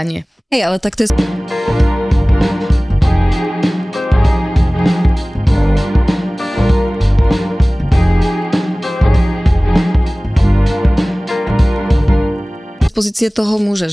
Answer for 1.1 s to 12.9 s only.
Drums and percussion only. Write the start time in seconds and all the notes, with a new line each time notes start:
1.18 snare, closed hi-hat
1.48 open hi-hat
1.80 kick, closed hi-hat
2.11 kick, closed hi-hat
2.29 kick
2.41 snare, closed hi-hat
2.59 snare
2.70 kick, closed hi-hat
3.02 kick, closed hi-hat
3.32 closed hi-hat
3.63 snare, closed hi-hat
3.93 closed hi-hat
4.12 kick
4.24 kick, closed hi-hat
4.56 kick, closed hi-hat
4.86 snare, closed hi-hat
5.05 kick
5.17 closed hi-hat
5.47 kick, closed hi-hat
5.77 closed hi-hat
5.95 kick
6.08 snare, closed hi-hat
6.38 open hi-hat
6.69 kick, closed hi-hat
7.01 closed hi-hat
7.19 kick
7.31 snare, closed hi-hat
7.60 kick, closed hi-hat
7.92 kick, closed hi-hat
8.22 closed hi-hat
8.53 snare, closed hi-hat
8.82 closed hi-hat
9.01 kick
9.14 kick, closed hi-hat
9.46 kick, closed hi-hat
9.76 snare, closed hi-hat
9.95 kick
10.06 closed hi-hat
10.36 kick, closed hi-hat
10.66 closed hi-hat
10.85 kick
10.97 snare, closed hi-hat
11.27 closed hi-hat
11.59 kick, closed hi-hat
11.90 kick, closed hi-hat
12.08 kick
12.81 kick, closed hi-hat